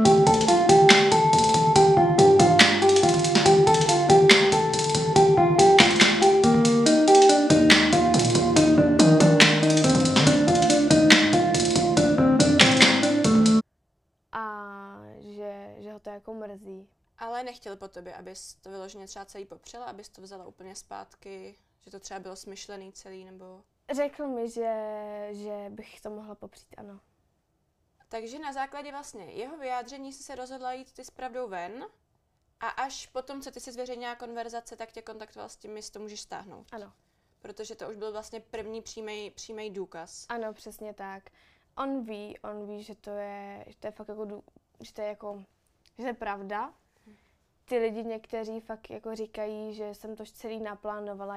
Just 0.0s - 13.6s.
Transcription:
<<
  \new Staff \with { instrumentName = "Clean electric guitar" } { \time 4/4 \key g \minor \tempo 4 = 141 g'8 a'8 f'8 g'4 a'4. | g'8 f'8 g'8 f'4 g'8 f'4 | g'8 a'8 f'8 g'4 a'4. | g'8 f'8 g'8 f'4 g'8 bes4 |
ees'8 g'8 d'8 ees'4 f'4. | ees'8 d'8 ees'8 d'4 ees'8 c'4 | d'8 f'8 d'8 ees'4 f'4. | d'8 c'8 d'8 c'4 d'8 a4 | }
  \new Staff \with { instrumentName = "808-style bass" } { \clef bass \time 4/4 \key g \minor g,,8 d,8 bes,,8 g,,4 g,,8 d,8 g,,8 | g,,8 g,,8 g,8 g,4. g,,4 | g,,8 g,,4 g,,8. d,16 f,,8 g,,8 g,,8 | g,,8 g,,8 bes,,8 d,4. g,,4 |
r4. ees,4 ees,8 bes,8 ees,8 | ees,8 ees,8 ees8 ees4. ees,16 g,8 ees16 | d,8 d,4 d,8. a,16 c,8 d,8 d,8 | d,8 d,8 f,8 a,4. d,4 | }
  \new DrumStaff \with { instrumentName = "Drums" } \drummode { \time 4/4 \tuplet 3/2 { <hh bd>16 r16 r16 <hh bd>16 hh16 hh16 } hh8 <hh bd>8 <hc sn>8 <hh bd>8 hh32 hh32 hh32 hh32 <hh bd>8 | <hh bd>8 bd8 hh8 <hh bd>8 \tuplet 3/2 { <hc hh sn>16 r16 r16 hh16 hh16 hh16 } <hh bd>32 hh32 <hh bd>32 hh32 hh16 sn16 | \tuplet 3/2 { <hh bd>16 r16 r16 <hh bd>16 hh16 hh16 } hh8 <hh bd>8 <hc sn>8 <hh bd>8 hh32 hh32 hh32 hh32 <hh bd>8 | <hh bd>8 bd8 hh8 <hc hh hho bd sn>32 hh32 hh32 hh32 <hc hh sn>8 hh8 <hh bd>16 bd16 hh8 |
\tuplet 3/2 { hh16 r16 r16 hh16 hh16 hh16 } hh8 <hh bd>8 <hc sn>8 <hh bd>8 hh32 hh32 hh32 hh32 <hh bd>8 | <hh bd>8 bd8 hh8 <hh bd>8 \tuplet 3/2 { <hc hh sn>16 r16 r16 hh16 hh16 hh16 } <hh bd>32 hh32 <hh bd>32 hh32 hh16 sn16 | \tuplet 3/2 { <hh bd>16 r16 r16 <hh bd>16 hh16 hh16 } hh8 <hh bd>8 <hc sn>8 <hh bd>8 hh32 hh32 hh32 hh32 <hh bd>8 | <hh bd>8 bd8 hh8 <hc hh hho bd sn>32 hh32 hh32 hh32 <hc hh sn>8 hh8 <hh bd>16 bd16 hh8 | }
>>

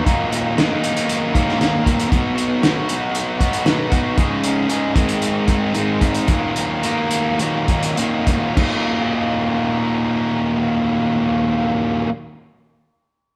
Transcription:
<<
  \new Staff \with { instrumentName = "Distorted electric guitar" } { \time 4/4 \key ees \minor \tempo 4 = 111 <ees, bes, ees ges bes ees'>8 <ees ges bes ees'>8 <ees ges bes ees'>4. <ees ges bes ees'>8 <ees, bes, ees ges bes ees'>8 <ees ges bes ees'>8 | <b, fis b dis' fis'>8 <b dis' fis'>8 <fis b dis' fis'>4. <b dis' fis'>8 <b, fis b dis' fis'>8 <b dis' fis'>8 | <des aes des' ees' aes'>8 <des' ees' aes'>8 <aes des' ees' aes'>8 <aes, ees aes c' ees'>4 <aes c' ees'>8 <aes, ees aes c' ees'>8 <aes c' ees'>8 | <ees, bes, ees ges bes ees'>8 <ees ges bes ees'>8 <ees ges bes ees'>4 <ees, bes, ees ges bes ees'>8 <ees ges bes ees'>8 <ees, bes, ees ges bes ees'>8 <ees ges bes ees'>8 |
<ees, bes, ees ges bes ees'>1~ | <ees, bes, ees ges bes ees'>1 | }
  \new DrumStaff \with { instrumentName = "Drums" } \drummode { \time 4/4 <hh bd>8 hh8 <hh sn>8 hh16 hh16 hh8 <hh bd>16 sn16 <hh sn>8 <hh bd>16 hh16 | <hh bd>8 hh8 <hh sn>8 hh8 hh8 <hh bd>16 hh16 <hh sn>8 <hh bd>8 | <hh bd>8 hh8 hh8 <hh bd>16 hh16 hh8 <hh bd>8 hh8 <hh bd>16 hh16 | <hh bd>8 hh8 hh8 hh8 hh8 <hh bd>16 hh16 hh8 <hh bd>8 |
<cymc bd>4 r4 r4 r4 | r4 r4 r4 r4 | }
>>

